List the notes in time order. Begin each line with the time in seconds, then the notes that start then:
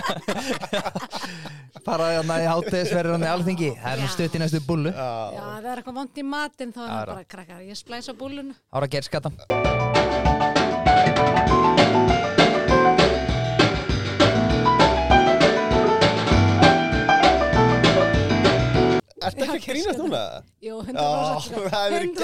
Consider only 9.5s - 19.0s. Already playing: A1
9.50 B3 F#4 D5 F#5 A5
9.64 B1 A2 D5 F#5 A5, kick, snare, closed hi-hat
9.79 D5 F#5 B5, closed hi-hat
9.94 C2 D3 A3 B3 F#4 D5 F#5 A5, snare, closed hi-hat
10.09 B3 F#4 D5 F#5 A5, snare, closed hi-hat
10.25 D2 D3 D5 F#5 A5, kick, closed hi-hat
10.40 D5 F#5 A5, snare, closed hi-hat
10.55 E2 D3 A3 B3 F#4 D5 F#5 A5, snare, closed hi-hat
10.71 B3 F#4 D5 F#5 B5, closed hi-hat
10.86 F#2 A2 D5 F#5 A5, kick, snare
10.96 snare
11.03 D5 F#5 A5, high tom
11.16 E2 D3 A3 B3 F#4 D5 F#5 B5, mid tom
11.26 mid tom
11.31 B3 F#4 D5 F#5 A5
11.36 floor tom
11.47 D2 D3 E3 F#3 B3 C6, kick, ride
11.62 A5, snare, ride
11.77 A2 D3 A3 B3 F#4 F5, snare, ride
11.92 E3 F#3 B3 F#4 A5, ride
12.08 F#2 A2 F5, kick, snare, ride
12.23 D5, ride
12.38 E2 D3 A3 B3 F#4 F5, snare, ride
12.53 B3 F#4 D5, snare, ride
12.68 D2 D3 E3 F#3 B3 C5, kick, ride
12.83 F#5, ride
12.97 C2 D3 A3 B3 F#4, snare, ride
13.13 B3 F#4, ride
13.28 B1 E3, kick, snare, ride
13.44 ride
13.59 A1 F#3, snare, ride
13.74 kick, snare, ride
13.89 G1 G3, kick, ride
14.05 snare, ride
14.20 A1 G3 B3 E4, snare, ride
14.34 E3 A3 B3 E4, ride
14.49 B1 D3, kick, ride
14.64 B5, ride
14.79 C2 G3 B3 E4 A5, snare, ride
14.94 B3 E4 G#5, ride
15.10 D2 D3 E3 F#3 B3 G5, kick, ride
15.26 E5, snare, ride
15.40 E2 D3 A3 B3 F#4 D5, snare, ride
15.56 B4, ride
15.71 F#2 E3 F#3 B3 A4, kick, snare, ride
15.83 G#4, ride
15.88 A4
16.01 A2 F#3, snare, ride
16.16 snare
16.26 E3, snare
16.31 G2 G3 A3 B3, kick, ride
16.47 snare, ride
16.58 E2 G3 F#5, snare, ride
16.63 B3 E4 G5
16.76 B3 E4, ride
16.92 D2 D3, kick, snare, ride
17.08 G5, muted upright bass stroke, ride
17.20 C2 G3 B3 F5, snare, ride
17.25 E4 F#5
17.37 B3 E4 D5, ride
17.53 B1 E3 G3 A3 B3 A4, kick, ride
17.68 D5, snare, ride
17.83 A1 G3 B3 E4, snare, ride
17.96 E4 C#5, ride
18.00 B3 D5
18.13 G1 D3, kick, ride
18.29 E3 A3 B3, ride
18.43 B1 G3 B3 E4, snare, ride
18.59 B3 E4, kick, ride
18.74 D2 D3 E3 F#3 B3, kick, ride
18.89 snare, ride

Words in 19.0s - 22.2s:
Ertu ekki að grínast núna? Jú, Já, 100% það hefur verið 100%.